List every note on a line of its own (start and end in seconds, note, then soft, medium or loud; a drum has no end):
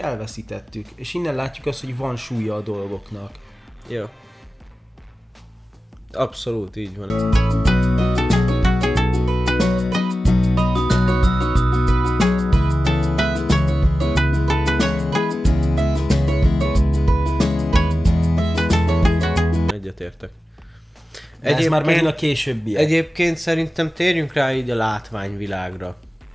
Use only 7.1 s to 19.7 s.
7.10 7.29 A1 medium
7.10 7.33 A2 loud
7.10 7.31 E3 medium
7.10 7.32 A3 loud
7.10 7.33 C#4 loud
7.10 7.34 E4 loud
7.19 shaker medium
7.32 7.63 A1 medium
7.32 7.50 E3 medium
7.32 7.51 A3 medium
7.32 7.51 C#4 medium
7.32 7.50 B4 medium
7.32 7.44 C#5 medium
7.32 kick medium
7.32 shaker soft
7.50 7.66 A3 soft
7.50 7.66 C#4 soft
7.50 7.65 E4 soft
7.50 shaker soft
7.65 8.26 B1 loud
7.65 7.98 B2 medium
7.65 7.96 F#3 medium
7.65 7.97 B3 medium
7.65 7.98 D#4 medium
7.65 7.99 F#4 loud
7.65 9.45 B4 loud
7.65 kick loud
7.65 shaker medium
7.83 shaker medium
7.98 8.16 F#3 medium
7.98 8.16 B3 medium
7.98 8.16 D#4 medium
7.98 8.14 F#4 medium
7.98 8.15 D#5 medium
8.15 8.30 B3 soft
8.15 8.30 D#4 medium
8.15 8.30 F#4 medium
8.15 8.39 A4 medium
8.15 shaker soft
8.30 8.91 B1 medium
8.30 8.48 B2 medium
8.30 8.49 F#3 medium
8.30 8.49 B3 medium
8.30 8.48 D#4 medium
8.30 8.47 F#4 medium
8.30 8.83 G#4 medium
8.30 snare loud
8.30 shaker medium
8.48 8.63 B3 soft
8.48 8.64 D#4 medium
8.48 8.63 F#4 soft
8.48 8.62 C#5 medium
8.48 shaker soft
8.63 8.81 F#3 medium
8.63 8.81 B3 medium
8.63 8.82 D#4 medium
8.63 10.76 F#4 medium
8.63 8.80 F#4 medium
8.63 kick medium
8.81 9.15 B3 soft
8.81 9.14 D#4 medium
8.81 9.12 F#4 medium
8.81 9.03 G#4 medium
8.81 8.95 C#5 medium
8.81 shaker medium
8.95 9.89 B1 medium
8.95 10.87 A4 loud
8.95 shaker medium
9.13 9.47 B3 soft
9.13 9.46 D#4 soft
9.13 9.44 F#4 medium
9.13 shaker medium
9.28 9.59 B4 medium
9.46 9.61 B3 soft
9.46 9.61 D#4 soft
9.46 9.60 F#4 medium
9.46 11.25 B4 loud
9.46 shaker medium
9.60 9.93 B2 medium
9.60 9.92 F#3 medium
9.60 9.93 B3 medium
9.60 9.94 D#4 medium
9.60 9.94 F#4 medium
9.60 9.77 C#5 medium
9.60 snare loud
9.60 shaker medium
9.78 shaker medium
9.92 10.25 F#3 medium
9.92 10.26 B3 medium
9.92 10.26 D#4 medium
9.92 10.09 B4 medium
9.92 11.49 D#5 loud
9.92 shaker soft
9.96 10.27 F#4 medium
10.10 shaker soft
10.25 10.86 B1 loud
10.25 10.58 B2 medium
10.25 10.56 F#3 medium
10.25 10.58 B3 medium
10.25 10.58 D#4 medium
10.25 10.59 F#4 medium
10.25 kick medium
10.25 shaker medium
10.43 shaker medium
10.57 10.76 F#3 medium
10.57 10.76 B3 medium
10.57 10.76 D#4 medium
10.57 10.74 F#4 medium
10.57 10.75 D#5 medium
10.57 10.66 B5 medium
10.57 shaker soft
10.75 10.90 B3 medium
10.75 10.90 D#4 medium
10.75 10.90 F#4 medium
10.75 10.91 D#6 medium
10.75 snare soft
10.75 shaker soft
10.90 11.52 B1 loud
10.90 11.08 B2 medium
10.90 11.08 F#3 medium
10.90 11.09 B3 medium
10.90 11.09 D#4 loud
10.90 11.07 F#4 medium
10.90 11.24 F#6 loud
10.90 snare loud
10.90 shaker medium
11.08 11.23 B3 soft
11.08 11.24 D#4 medium
11.08 11.23 F#4 medium
11.08 11.22 C#5 medium
11.08 shaker soft
11.23 11.41 F#3 medium
11.23 11.41 B3 medium
11.23 11.41 D#4 medium
11.23 11.39 F#4 medium
11.23 11.57 E6 medium
11.23 kick medium
11.23 shaker medium
11.40 11.74 B3 medium
11.40 11.73 D#4 medium
11.40 11.71 F#4 medium
11.40 11.55 C#5 medium
11.40 shaker medium
11.55 12.49 B1 loud
11.55 12.02 D#6 medium
11.55 kick medium
11.55 shaker medium
11.72 12.06 B3 soft
11.72 12.05 D#4 soft
11.72 12.03 F#4 medium
11.72 shaker soft
11.87 12.19 B4 medium
11.87 kick medium
11.87 shaker medium
12.04 12.20 B3 soft
12.04 12.21 D#4 soft
12.04 12.20 F#4 medium
12.04 shaker medium
12.20 12.53 B2 medium
12.20 12.52 F#3 medium
12.20 12.53 B3 medium
12.20 12.54 D#4 medium
12.20 12.54 F#4 medium
12.20 12.92 G#4 medium
12.20 12.37 C#5 medium
12.20 snare medium
12.20 shaker medium
12.39 shaker medium
12.52 13.46 C#2 loud
12.52 12.84 E3 medium
12.52 12.86 G#3 medium
12.52 12.85 B3 medium
12.52 12.86 E4 medium
12.52 12.70 B4 medium
12.52 kick loud
12.52 shaker soft
12.70 shaker soft
12.85 13.18 C#3 medium
12.85 13.16 E3 medium
12.85 13.19 B3 loud
12.85 13.19 E4 medium
12.85 14.49 A4 medium
12.85 shaker medium
13.03 shaker medium
13.17 13.36 E3 medium
13.17 13.36 G#3 medium
13.17 13.36 B3 medium
13.17 14.17 B4 medium
13.17 13.35 E5 medium
13.35 13.50 G#3 soft
13.35 13.51 B3 soft
13.35 13.50 E4 medium
13.35 snare soft
13.35 shaker soft
13.49 14.11 C#2 loud
13.49 13.68 C#3 medium
13.49 13.68 E3 medium
13.49 13.69 G#3 medium
13.49 13.69 B3 medium
13.49 13.67 E4 medium
13.49 14.82 C#5 loud
13.49 snare loud
13.49 shaker medium
13.67 13.83 G#3 soft
13.67 13.84 B3 soft
13.67 13.83 E4 medium
13.67 13.82 C#5 medium
13.67 shaker soft
13.82 14.01 E3 medium
13.82 14.01 G#3 medium
13.82 14.02 B3 medium
13.82 14.00 E4 medium
13.82 kick medium
14.00 14.35 G#3 soft
14.00 14.33 B3 medium
14.00 14.32 E4 medium
14.00 14.14 C#5 medium
14.00 shaker medium
14.15 15.09 C#2 loud
14.15 14.67 B4 loud
14.15 shaker medium
14.33 14.67 G#3 soft
14.33 14.66 B3 soft
14.33 14.64 E4 medium
14.33 shaker soft
14.48 15.21 A4 medium
14.48 14.80 B4 medium
14.66 14.81 G#3 soft
14.66 14.81 B3 medium
14.66 14.80 E4 medium
14.66 16.45 B4 medium
14.66 shaker medium
14.79 15.13 C#3 medium
14.79 15.12 E3 medium
14.79 15.13 G#3 loud
14.79 15.14 B3 medium
14.79 15.14 E4 medium
14.79 14.97 C#5 medium
14.79 16.48 C#5 loud
14.79 snare loud
14.79 shaker medium
14.99 shaker soft
15.12 15.31 E3 medium
15.12 15.32 G#3 medium
15.12 15.32 B3 medium
15.12 15.30 E4 medium
15.12 17.12 G#4 medium
15.12 15.30 B4 medium
15.30 15.46 G#3 soft
15.30 15.46 B3 soft
15.30 15.46 E4 soft
15.30 shaker medium
15.45 16.06 C#2 loud
15.45 15.78 C#3 medium
15.45 15.76 E3 medium
15.45 15.77 G#3 medium
15.45 15.78 B3 medium
15.45 15.79 E4 medium
15.45 kick loud
15.45 shaker medium
15.63 shaker medium
15.77 15.95 E3 medium
15.77 15.96 G#3 medium
15.77 15.96 B3 medium
15.77 15.94 E4 medium
15.77 15.95 E5 medium
15.77 shaker soft
15.95 16.10 G#3 medium
15.95 16.10 B3 medium
15.95 16.10 E4 medium
15.95 snare soft
15.95 shaker soft
16.10 16.71 C#2 loud
16.10 16.28 C#3 medium
16.10 16.29 E3 medium
16.10 16.29 G#3 medium
16.10 16.28 B3 loud
16.10 16.27 E4 medium
16.10 snare loud
16.10 shaker medium
16.27 16.43 G#3 soft
16.27 16.44 B3 medium
16.27 16.43 E4 medium
16.27 16.42 C#5 medium
16.27 shaker soft
16.43 16.61 E3 medium
16.43 16.61 G#3 medium
16.43 16.62 B3 medium
16.43 16.60 E4 medium
16.43 kick medium
16.60 16.95 G#3 soft
16.60 16.94 B3 medium
16.60 16.92 E4 medium
16.60 16.75 C#5 medium
16.60 shaker medium
16.75 17.69 C#2 loud
16.75 kick medium
16.75 shaker medium
16.93 17.27 G#3 soft
16.93 17.26 B3 medium
16.93 17.24 E4 medium
16.93 shaker medium
17.08 17.40 B4 medium
17.08 kick medium
17.26 17.40 G#3 medium
17.26 17.40 B3 medium
17.26 17.40 E4 medium
17.26 shaker medium
17.40 17.73 C#3 loud
17.40 17.73 E3 loud
17.40 17.72 G#3 loud
17.40 17.73 B3 loud
17.40 17.74 E4 loud
17.40 17.57 C#5 medium
17.40 snare loud
17.40 shaker medium
17.59 shaker medium
17.73 18.03 D#2 loud
17.73 18.05 G#3 medium
17.73 18.05 B3 medium
17.73 18.06 E4 medium
17.73 17.90 B4 medium
17.73 19.41 C#5 loud
17.73 kick loud
17.91 shaker medium
18.05 18.38 E2 medium
18.05 18.67 E2 loud
18.05 18.38 B2 medium
18.05 18.36 E3 medium
18.05 18.37 G#3 medium
18.05 18.38 B3 medium
18.05 18.38 E4 medium
18.05 kick loud
18.05 shaker medium
18.23 shaker medium
18.37 18.55 E3 medium
18.37 18.56 G#3 medium
18.37 18.54 B3 medium
18.37 18.53 E4 medium
18.37 18.55 E5 medium
18.55 18.69 E3 soft
18.55 18.70 G#3 medium
18.55 18.70 B3 soft
18.55 18.70 E4 medium
18.55 18.64 B4 medium
18.55 snare soft
18.55 shaker soft
18.70 18.88 E2 medium
18.70 19.32 E2 loud
18.70 18.88 B2 medium
18.70 18.89 E3 medium
18.70 18.88 G#3 medium
18.70 18.87 B3 medium
18.70 18.86 E4 medium
18.70 19.11 A4 loud
18.70 snare loud
18.70 shaker medium
18.87 19.01 E3 soft
18.87 19.02 G#3 soft
18.87 19.03 B3 medium
18.87 19.02 E4 medium
18.87 19.02 C#5 medium
18.87 shaker soft
19.02 19.20 E3 medium
19.02 19.21 G#3 medium
19.02 19.20 B3 medium
19.02 19.18 E4 medium
19.02 19.37 G#4 medium
19.02 kick medium
19.20 19.54 E3 soft
19.20 19.53 G#3 medium
19.20 19.52 B3 medium
19.20 19.51 E4 medium
19.20 19.71 F#4 medium
19.20 19.35 C#5 medium
19.20 shaker medium
19.36 19.71 E2 loud
19.36 19.46 G#4 loud
19.36 shaker medium
19.53 19.71 E3 soft
19.53 19.71 G#3 soft
19.53 19.71 B3 soft
19.53 19.71 E4 medium
19.53 shaker soft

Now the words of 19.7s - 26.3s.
egyetértek. De ez már megint a későbbiek. Egyébként szerintem térjünk rá így a látványvilágra.